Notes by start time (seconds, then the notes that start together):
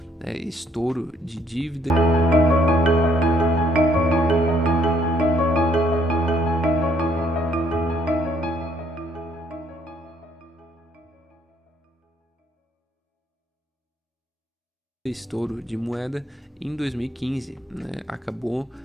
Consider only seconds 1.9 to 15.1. Already playing: E2 E4 G#5
1.96 G#4 E5 G#5
2.14 G#5
2.31 D#4 D#5 E5
2.50 C#5 C#6
2.68 E4 G#5
2.86 G#4 E5
3.04 D#5
3.22 E4 G#5
3.40 G#4 E5 G#5
3.57 G#5
3.76 D#4 D#5 E5
3.94 C#5 C#6
4.12 E4 G#5
4.30 G#4 E5
4.48 D#5
4.66 E4 G#5
4.84 G#4 E5 G#5
5.02 G#5
5.20 D#4 D#5 E5
5.38 C#5 C#6
5.56 E4 G#5
5.74 G#4 E5
5.92 D#5
6.10 E4 G#5
6.28 G#4 E5 G#5
6.46 G#5
6.64 D#4 D#5 E5
6.82 C#5 C#6
6.99 E4 G#5
7.17 E5
7.36 D#5
7.53 E4
7.71 G#4 E5 G#5
7.90 G#5
8.07 D#4 D#5 E5
8.25 C#5
8.43 E4 G#5
8.61 E5
8.79 D#5
8.97 E4
9.15 G#4 E5 G#5
9.33 G#5
9.50 D#4 D#5 E5
9.69 C#5
9.87 E4 G#5
10.04 E5
10.23 D#5
10.41 E4
10.59 G#4 E5 G#5
10.77 G#5
10.94 D#4 D#5 E5
11.12 C#5
11.30 E4 G#5
11.49 E5
11.66 D#5
11.84 E4
12.02 G#4 E5 G#5
12.20 G#5
12.38 D#4 D#5 E5
12.56 C#5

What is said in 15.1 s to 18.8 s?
estouro de moeda em 2015. Né, acabou